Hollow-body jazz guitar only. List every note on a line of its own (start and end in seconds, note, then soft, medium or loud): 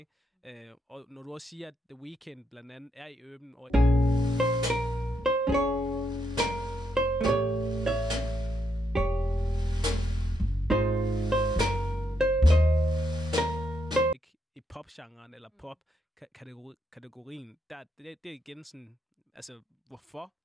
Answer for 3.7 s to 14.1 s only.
3.74 7.20 A#3 soft
3.74 5.46 C#4 soft
3.74 5.48 G#4 soft
4.40 4.64 C5 medium
4.70 5.25 A#4 medium
5.26 5.51 C5 medium
5.47 7.22 C#4 soft
5.47 5.51 G#4 soft
5.52 7.21 G#4 soft
5.52 6.39 C#5 medium
6.40 6.92 A#4 medium
6.97 7.26 C5 medium
7.21 10.69 A3 soft
7.25 7.27 G4 soft
7.25 8.94 G4 medium
7.25 7.28 C#5 soft
7.29 7.85 C#5 medium
7.86 8.95 C#5 soft
7.86 8.96 E5 medium
8.95 10.70 G4 soft
8.95 10.71 C#5 soft
10.70 14.13 G#3 soft
10.70 14.13 D#4 soft
10.70 12.20 F4 soft
10.70 11.31 C5 medium
11.32 11.60 C5 medium
11.60 12.13 A#4 medium
12.21 12.49 C5 medium
12.50 13.95 C5 medium
12.50 13.37 D#5 medium
13.38 13.94 A#4 medium
13.96 14.13 C5 medium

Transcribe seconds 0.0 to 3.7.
Ikke? Øh, og når du også siger, at The Weeknd blandt andet er i urban, og